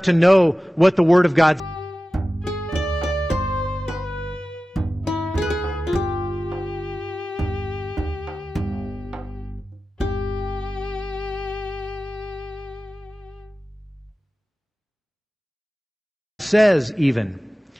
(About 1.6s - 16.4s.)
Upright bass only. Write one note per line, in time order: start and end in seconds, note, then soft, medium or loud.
1.60 1.70 G1 loud
2.14 2.65 G1 medium
2.72 3.23 D2 medium
3.31 4.33 G1 loud
4.76 5.27 G1 medium
5.35 5.86 D2 medium
5.93 6.95 G1 loud
7.39 7.90 G1 medium
7.98 8.48 D2 medium
8.55 9.57 G1 loud
10.00 14.08 G1 medium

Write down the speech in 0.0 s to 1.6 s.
to know what the Word of God